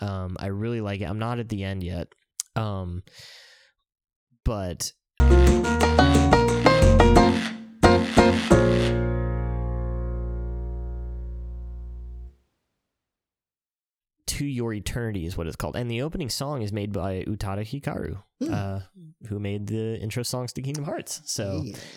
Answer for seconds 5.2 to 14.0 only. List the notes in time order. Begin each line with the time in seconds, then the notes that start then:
Already playing: C2 D#5
5.30 F3 F4, high bongo, high conga, maracas
5.47 D#2, high bongo, low bongo, high conga, short guiro, maracas
5.63 A#3 A#4, high bongo, short guiro, maracas
5.80 A#4, high bongo, high conga, long guiro, maracas
5.97 C#3 C#4 F#4, high conga, maracas
6.14 high bongo, high conga, short guiro, maracas
6.31 A#1 A#3 A#4, high conga, short guiro, maracas
6.48 high bongo, high conga, long guiro, maracas
6.64 D#3 D#4 C5, high conga, maracas
6.82 F1, high bongo, low bongo, high conga, short guiro, maracas
6.99 A#2 A#3 A#4, high conga, short guiro, maracas
7.15 F2 F3 A#3 C4 F4 A#4 C5, low bongo, high conga, long guiro, maracas
7.83 F2 F3 A#3 C4 F4 A#4 C5, low bongo, high conga, long guiro, maracas
8.16 F2 F3 A#3 C4 F4 A#4 C5, low bongo, high conga, long guiro, maracas
8.50 A#1 A#3 F4 G#4 A#4 C5 C#5, low bongo, low conga, maracas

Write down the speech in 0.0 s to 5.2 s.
Um i really like it. I'm not at the end yet. Um but